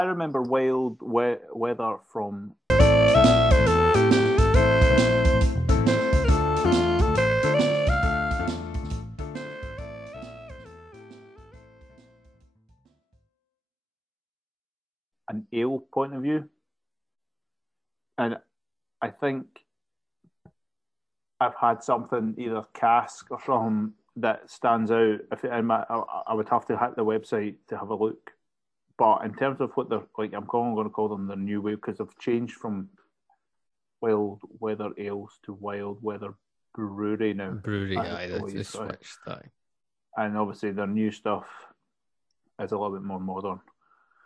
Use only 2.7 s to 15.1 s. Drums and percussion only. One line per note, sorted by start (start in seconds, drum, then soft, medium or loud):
2.80 kick loud
2.80 closed hi-hat medium
3.08 closed hi-hat medium
3.24 snare loud
3.24 closed hi-hat loud
3.51 kick medium
3.51 closed hi-hat medium
3.66 closed hi-hat medium
3.94 closed hi-hat medium
4.11 snare loud
4.11 closed hi-hat medium
4.24 snare soft
4.38 kick medium
4.38 closed hi-hat medium
4.54 kick loud
4.54 closed hi-hat medium
4.82 kick loud
4.82 closed hi-hat medium
4.97 snare loud
4.97 closed hi-hat loud
5.25 kick loud
5.25 closed hi-hat medium
5.41 kick medium
5.41 closed hi-hat medium
5.69 kick medium
5.69 closed hi-hat medium
5.86 snare loud
5.86 closed hi-hat medium
5.99 snare soft
6.13 kick medium
6.13 closed hi-hat medium
6.28 kick loud
6.28 closed hi-hat medium
6.56 closed hi-hat medium
6.72 snare loud
6.72 closed hi-hat medium
6.99 kick medium
6.99 closed hi-hat medium
7.15 closed hi-hat medium
7.43 closed hi-hat medium
7.59 snare loud
7.59 closed hi-hat medium
7.72 snare soft
7.86 kick medium
7.86 snare soft
7.86 closed hi-hat medium
8.03 kick loud
8.03 closed hi-hat medium
8.31 kick medium
8.31 closed hi-hat medium
8.47 snare loud
8.47 closed hi-hat loud
8.74 kick loud
8.74 closed hi-hat medium
8.83 snare soft
8.90 kick medium
8.90 closed hi-hat medium
9.18 kick medium
9.18 closed hi-hat medium
9.35 snare loud
9.35 closed hi-hat medium
9.48 snare soft
9.63 kick medium
9.63 closed hi-hat medium
9.78 kick loud
9.78 closed hi-hat medium
10.06 closed hi-hat medium
10.22 snare loud
10.22 closed hi-hat loud
10.49 kick loud
10.49 closed hi-hat medium
10.59 snare soft
10.66 closed hi-hat medium
10.94 closed hi-hat medium
11.11 snare loud
11.11 closed hi-hat medium
11.38 kick medium
11.38 closed hi-hat medium
11.54 kick loud
11.54 closed hi-hat medium
11.81 kick loud
11.81 closed hi-hat medium
11.98 snare loud
11.98 closed hi-hat loud
12.24 kick medium
12.24 closed hi-hat medium
12.40 kick medium
12.40 closed hi-hat medium
12.69 kick medium
12.69 closed hi-hat medium
12.85 snare loud
12.85 closed hi-hat medium
13.13 kick medium
13.13 closed hi-hat medium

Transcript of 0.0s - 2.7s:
remember wild we- weather from